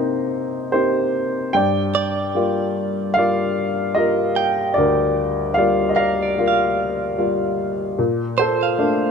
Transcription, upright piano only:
0, 0, Header, 1, 2, 480
1, 0, Start_track
1, 0, Key_signature, -2, "minor"
1, 0, Tempo, 805369
1, 920, Time_signature, 4, 2, 24, 8
1, 5428, End_track
2, 0, Start_track
2, 0, Title_t, "Upright piano"
2, 0, Program_c, 0, 0
2, 0, Control_c, 0, 64, 127
2, 0, Note_on_c, 0, 48, 59
2, 0, Note_on_c, 0, 58, 48
2, 0, Note_on_c, 0, 60, 47
2, 0, Note_on_c, 0, 63, 51
2, 0, Note_on_c, 0, 72, 64
2, 0, Note_on_c, 0, 75, 78
2, 171, Note_off_c, 0, 75, 0
2, 176, Note_off_c, 0, 72, 0
2, 421, Note_off_c, 0, 58, 0
2, 424, Note_off_c, 0, 60, 0
2, 425, Note_off_c, 0, 63, 0
2, 430, Note_on_c, 0, 72, 72
2, 439, Note_on_c, 0, 58, 41
2, 439, Note_on_c, 0, 60, 37
2, 443, Note_on_c, 0, 63, 44
2, 446, Note_on_c, 0, 67, 58
2, 896, Note_off_c, 0, 48, 0
2, 901, Note_off_c, 0, 67, 0
2, 907, Note_off_c, 0, 58, 0
2, 907, Note_off_c, 0, 60, 0
2, 909, Note_off_c, 0, 63, 0
2, 913, Note_on_c, 0, 79, 94
2, 919, Note_on_c, 0, 43, 62
2, 928, Control_c, 0, 64, 0
2, 932, Note_off_c, 0, 72, 0
2, 933, Note_on_c, 0, 74, 61
2, 1018, Control_c, 0, 64, 127
2, 1401, Note_on_c, 0, 55, 46
2, 1403, Note_on_c, 0, 58, 43
2, 1408, Note_on_c, 0, 65, 56
2, 1856, Note_off_c, 0, 79, 0
2, 1866, Note_off_c, 0, 74, 0
2, 1868, Note_off_c, 0, 55, 0
2, 1870, Note_off_c, 0, 58, 0
2, 1870, Note_on_c, 0, 77, 97
2, 1872, Note_off_c, 0, 65, 0
2, 1887, Note_on_c, 0, 55, 47
2, 1891, Note_on_c, 0, 58, 44
2, 1892, Note_on_c, 0, 65, 54
2, 1899, Note_on_c, 0, 74, 75
2, 2349, Note_off_c, 0, 74, 0
2, 2352, Note_off_c, 0, 55, 0
2, 2352, Note_on_c, 0, 75, 80
2, 2354, Note_off_c, 0, 58, 0
2, 2355, Note_off_c, 0, 65, 0
2, 2361, Note_on_c, 0, 55, 46
2, 2363, Note_on_c, 0, 58, 40
2, 2367, Note_on_c, 0, 65, 51
2, 2371, Note_on_c, 0, 70, 65
2, 2373, Note_off_c, 0, 77, 0
2, 2821, Note_off_c, 0, 43, 0
2, 2825, Note_off_c, 0, 70, 0
2, 2825, Note_on_c, 0, 74, 84
2, 2829, Note_off_c, 0, 55, 0
2, 2830, Note_off_c, 0, 58, 0
2, 2832, Note_off_c, 0, 65, 0
2, 2846, Note_on_c, 0, 38, 59
2, 2849, Note_on_c, 0, 70, 58
2, 2853, Note_off_c, 0, 75, 0
2, 3302, Note_off_c, 0, 70, 0
2, 3303, Note_on_c, 0, 77, 87
2, 3320, Note_off_c, 0, 74, 0
2, 3322, Note_on_c, 0, 55, 54
2, 3324, Note_on_c, 0, 58, 48
2, 3327, Note_on_c, 0, 65, 54
2, 3329, Note_on_c, 0, 74, 65
2, 3510, Note_off_c, 0, 74, 0
2, 3512, Note_on_c, 0, 75, 62
2, 3517, Note_off_c, 0, 77, 0
2, 3551, Note_on_c, 0, 77, 91
2, 3557, Note_off_c, 0, 75, 0
2, 3573, Note_on_c, 0, 74, 62
2, 3787, Note_off_c, 0, 55, 0
2, 3788, Note_off_c, 0, 58, 0
2, 3789, Note_off_c, 0, 65, 0
2, 3803, Note_on_c, 0, 55, 47
2, 3807, Note_on_c, 0, 58, 43
2, 3808, Note_on_c, 0, 65, 53
2, 4266, Note_off_c, 0, 55, 0
2, 4268, Note_off_c, 0, 58, 0
2, 4268, Note_off_c, 0, 65, 0
2, 4282, Note_on_c, 0, 55, 50
2, 4283, Note_on_c, 0, 58, 42
2, 4284, Note_on_c, 0, 65, 47
2, 4488, Note_off_c, 0, 77, 0
2, 4498, Note_off_c, 0, 74, 0
2, 4731, Note_off_c, 0, 38, 0
2, 4742, Note_off_c, 0, 55, 0
2, 4743, Note_off_c, 0, 58, 0
2, 4743, Note_off_c, 0, 65, 0
2, 4759, Note_on_c, 0, 46, 62
2, 4764, Control_c, 0, 64, 0
2, 4880, Control_c, 0, 64, 127
2, 5003, Note_on_c, 0, 72, 82
2, 5008, Note_on_c, 0, 69, 62
2, 5234, Note_on_c, 0, 57, 54
2, 5236, Note_on_c, 0, 58, 48
2, 5237, Note_on_c, 0, 62, 60
2, 5428, Note_off_c, 0, 46, 0
2, 5428, Note_off_c, 0, 57, 0
2, 5428, Note_off_c, 0, 58, 0
2, 5428, Note_off_c, 0, 62, 0
2, 5428, Note_off_c, 0, 69, 0
2, 5428, Note_off_c, 0, 72, 0
2, 5428, End_track
0, 0, End_of_file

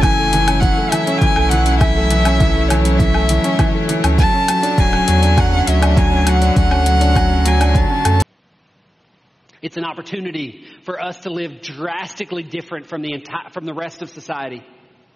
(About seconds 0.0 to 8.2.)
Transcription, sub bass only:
0, 0, Header, 1, 2, 480
1, 0, Start_track
1, 0, Key_signature, 3, "minor"
1, 0, Tempo, 594059
1, 1464, Time_signature, 4, 2, 24, 8
1, 6644, End_track
2, 0, Start_track
2, 0, Title_t, "Sub bass"
2, 0, Program_c, 0, 38
2, 0, Note_on_c, 0, 30, 87
2, 576, Note_off_c, 0, 30, 0
2, 1102, Note_on_c, 0, 35, 94
2, 2737, Note_off_c, 0, 35, 0
2, 3260, Note_on_c, 0, 38, 82
2, 3444, Note_off_c, 0, 38, 0
2, 3858, Note_on_c, 0, 26, 88
2, 4044, Note_off_c, 0, 26, 0
2, 4104, Note_on_c, 0, 40, 95
2, 4538, Note_off_c, 0, 40, 0
2, 4583, Note_on_c, 0, 38, 89
2, 5257, Note_off_c, 0, 38, 0
2, 5300, Note_on_c, 0, 38, 95
2, 6336, Note_off_c, 0, 38, 0
2, 6503, Note_on_c, 0, 42, 90
2, 6644, Note_off_c, 0, 42, 0
2, 6644, End_track
0, 0, End_of_file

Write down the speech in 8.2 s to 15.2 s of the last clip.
It's an opportunity for us to live drastically different from the entire, from the rest of society.